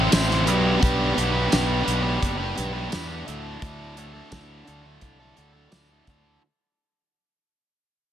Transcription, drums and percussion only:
0.12 snare, closed hi-hat, tambourine
0.31 snare
0.47 closed hi-hat
0.83 kick, closed hi-hat
1.18 closed hi-hat
1.52 snare, closed hi-hat, tambourine
1.88 closed hi-hat
2.23 kick, closed hi-hat
2.58 closed hi-hat
2.92 snare, closed hi-hat, tambourine
3.28 closed hi-hat
3.62 kick, closed hi-hat
3.97 closed hi-hat
4.32 kick, snare, closed hi-hat, tambourine
4.67 closed hi-hat
5.01 kick, closed hi-hat
5.37 closed hi-hat
5.72 snare, closed hi-hat, tambourine
6.07 kick, closed hi-hat

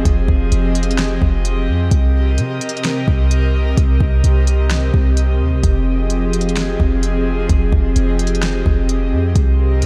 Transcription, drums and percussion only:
0.05 kick, closed hi-hat
0.28 kick
0.52 closed hi-hat
0.75 closed hi-hat
0.83 closed hi-hat
0.91 closed hi-hat
0.98 snare, closed hi-hat
1.22 kick
1.45 closed hi-hat
1.91 kick, closed hi-hat
2.38 closed hi-hat
2.61 closed hi-hat
2.69 closed hi-hat
2.77 closed hi-hat
2.84 snare, closed hi-hat
3.08 kick
3.31 closed hi-hat
3.77 kick, closed hi-hat
4.00 kick
4.24 closed hi-hat
4.47 closed hi-hat
4.70 snare, closed hi-hat
4.94 kick
5.17 closed hi-hat
5.63 kick, closed hi-hat
6.10 closed hi-hat
6.33 closed hi-hat
6.41 closed hi-hat
6.49 closed hi-hat
6.56 snare, closed hi-hat
6.80 kick
7.03 closed hi-hat
7.49 kick, closed hi-hat
7.73 kick
7.96 closed hi-hat
8.19 closed hi-hat
8.27 closed hi-hat
8.35 closed hi-hat
8.42 snare, closed hi-hat
8.66 kick
8.89 closed hi-hat
9.36 kick, closed hi-hat
9.82 closed hi-hat

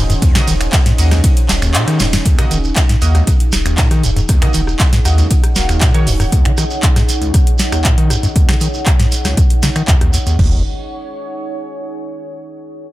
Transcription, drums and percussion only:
0.10 closed hi-hat, shekere
0.22 kick, closed hi-hat, ride, shekere
0.35 finger snap, cross-stick, snare, closed hi-hat
0.47 open hi-hat, ride, shekere
0.61 finger snap, closed hi-hat, shekere
0.73 kick, cross-stick, snare, clap, closed hi-hat, ride, shekere
0.86 snare, closed hi-hat
0.98 snare, open hi-hat, ride, shekere
1.11 cross-stick, snare, closed hi-hat, shekere
1.24 kick, closed hi-hat, ride, shekere
1.37 closed hi-hat
1.49 cross-stick, snare, clap, open hi-hat, ride, shekere
1.62 finger snap, closed hi-hat, shekere
1.74 clap, closed hi-hat, ride, shekere
1.88 cross-stick, snare, closed hi-hat
1.99 snare, open hi-hat, ride, shekere
2.13 snare, closed hi-hat, ride, shekere
2.25 kick, closed hi-hat, ride, shekere
2.39 finger snap, cross-stick, snare, closed hi-hat
2.51 open hi-hat, ride, shekere
2.64 shekere
2.76 kick, cross-stick, snare, clap, closed hi-hat, ride, shekere
2.89 snare, closed hi-hat
3.02 open hi-hat, ride, shekere
3.15 cross-stick, snare, closed hi-hat, shekere
3.27 kick, closed hi-hat, ride, shekere
3.40 closed hi-hat
3.52 cross-stick, snare, open hi-hat, ride, shekere
3.66 finger snap, closed hi-hat, ride, shekere
3.78 kick, snare, clap, closed hi-hat, ride, shekere
3.91 cross-stick, snare, closed hi-hat
4.03 open hi-hat, ride, shekere
4.16 closed hi-hat, shekere
4.28 kick, cross-stick, closed hi-hat, ride, shekere
4.42 finger snap, snare, closed hi-hat
4.53 open hi-hat, ride, shekere
4.67 cross-stick, shekere
4.79 kick, snare, clap, closed hi-hat, ride, shekere
4.93 snare, closed hi-hat
5.05 cross-stick, snare, open hi-hat, ride, shekere
5.18 snare, closed hi-hat, shekere
5.30 kick, closed hi-hat, ride, shekere
5.44 cross-stick, closed hi-hat
5.56 snare, open hi-hat, ride, shekere
5.69 finger snap, snare, closed hi-hat, shekere
5.81 kick, cross-stick, snare, clap, closed hi-hat, ride, shekere
5.94 closed hi-hat
6.07 open hi-hat, shekere
6.20 cross-stick, closed hi-hat, shekere
6.32 kick, closed hi-hat, shekere
6.45 finger snap, closed hi-hat
6.57 cross-stick, open hi-hat, shekere
6.71 shekere
6.82 kick, clap, closed hi-hat, shekere
6.96 cross-stick, snare, closed hi-hat
7.09 open hi-hat, shekere
7.22 closed hi-hat, shekere
7.34 kick, cross-stick, closed hi-hat, shekere
7.47 closed hi-hat
7.59 snare, open hi-hat, shekere
7.72 finger snap, cross-stick, closed hi-hat, shekere
7.84 kick, clap, closed hi-hat, shekere
7.98 closed hi-hat
8.10 cross-stick, open hi-hat, shekere
8.23 closed hi-hat, shekere
8.36 kick, closed hi-hat, shekere
8.49 finger snap, cross-stick, snare, closed hi-hat
8.61 open hi-hat, shekere
8.74 shekere
8.86 kick, cross-stick, clap, closed hi-hat, shekere
9.00 snare, closed hi-hat
9.12 open hi-hat, shekere
9.25 cross-stick, snare, closed hi-hat, shekere
9.37 kick, closed hi-hat, shekere
9.50 closed hi-hat
9.63 cross-stick, snare, open hi-hat, shekere
9.75 finger snap, closed hi-hat, shekere
9.88 kick, clap, closed hi-hat, shekere
10.01 cross-stick, closed hi-hat
10.13 open hi-hat, shekere
10.27 closed hi-hat, shekere
10.39 kick, floor tom, crash

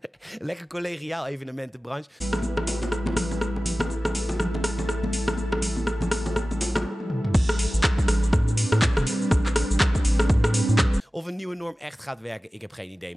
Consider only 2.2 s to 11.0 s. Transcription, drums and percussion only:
2.33 cross-stick, low bongo, muted conga, shaker
2.42 high conga, shaker
2.57 cross-stick, low bongo, muted conga
2.67 open hi-hat, high bongo, shaker
2.82 high bongo, low bongo, muted conga, shaker
2.92 cross-stick, shaker
3.06 high bongo, low bongo, high conga
3.16 cross-stick, open hi-hat, muted conga, low conga, shaker
3.31 low bongo, shaker
3.41 cross-stick, muted conga, shaker
3.56 low bongo
3.66 open hi-hat, muted conga, low conga, shaker
3.79 cross-stick, low bongo, high conga, shaker
3.90 muted conga, shaker
4.05 cross-stick, low bongo, shaker
4.15 open hi-hat, high conga, shaker
4.29 high bongo, low bongo, muted conga, shaker
4.40 cross-stick, low conga, shaker
4.54 low bongo, muted conga
4.64 cross-stick, open hi-hat, shaker
4.79 low bongo, muted conga, high conga, shaker
4.89 cross-stick, shaker
5.03 low bongo, high conga
5.13 open hi-hat, muted conga, shaker
5.28 cross-stick, low bongo, shaker
5.37 muted conga, high conga, shaker
5.52 cross-stick, low bongo
5.62 open hi-hat, muted conga, low conga, shaker
5.76 low bongo, high conga, shaker
5.87 cross-stick, muted conga, shaker
6.01 low bongo, low conga, shaker
6.11 cross-stick, open hi-hat, high conga, shaker
6.26 high bongo, low bongo, muted conga, shaker
6.36 cross-stick, high conga, shaker
6.51 low bongo, muted conga, shaker
6.61 open hi-hat, high bongo, shaker
6.75 cross-stick, high bongo, low bongo, muted conga, high conga, shaker
7.00 high tom
7.10 mid tom
7.25 mid tom
7.34 kick, crash, shaker
7.49 cross-stick, shaker
7.59 open hi-hat, shaker
7.74 shaker
7.84 kick, cross-stick, clap, shaker
7.98 kick, shaker
8.08 cross-stick, open hi-hat, shaker
8.23 shaker
8.33 kick, cross-stick, shaker
8.48 shaker
8.57 open hi-hat, shaker
8.72 cross-stick, shaker
8.82 kick, clap, shaker
8.97 cross-stick, mid tom, shaker
9.07 open hi-hat, shaker
9.22 shaker
9.31 kick, cross-stick, shaker
9.46 clap, shaker
9.56 cross-stick, open hi-hat, shaker
9.71 shaker
9.80 kick, cross-stick, clap, shaker
9.95 kick, shaker
10.05 open hi-hat, shaker
10.19 cross-stick, shaker
10.30 kick, shaker
10.44 cross-stick, shaker
10.54 open hi-hat, shaker
10.69 shaker
10.79 kick, cross-stick, clap, shaker
10.94 shaker

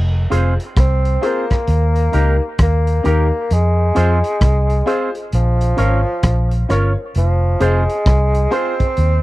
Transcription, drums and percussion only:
0.32 closed hi-hat
0.60 closed hi-hat
0.76 kick, cross-stick, closed hi-hat
1.05 closed hi-hat
1.23 closed hi-hat
1.50 kick, cross-stick, closed hi-hat
1.67 closed hi-hat
1.96 closed hi-hat
2.13 closed hi-hat
2.58 kick, cross-stick, closed hi-hat
2.87 closed hi-hat
3.05 closed hi-hat
3.50 closed hi-hat
3.96 closed hi-hat
4.24 closed hi-hat
4.41 kick, cross-stick, closed hi-hat
4.70 closed hi-hat
4.87 closed hi-hat
5.15 closed hi-hat
5.32 closed hi-hat
5.61 closed hi-hat
5.78 closed hi-hat
6.23 kick, cross-stick, closed hi-hat
6.51 closed hi-hat
6.70 cross-stick, closed hi-hat
7.15 closed hi-hat
7.60 closed hi-hat
7.89 closed hi-hat
8.06 kick, cross-stick, closed hi-hat
8.35 closed hi-hat
8.52 closed hi-hat
8.80 kick, closed hi-hat
8.97 closed hi-hat

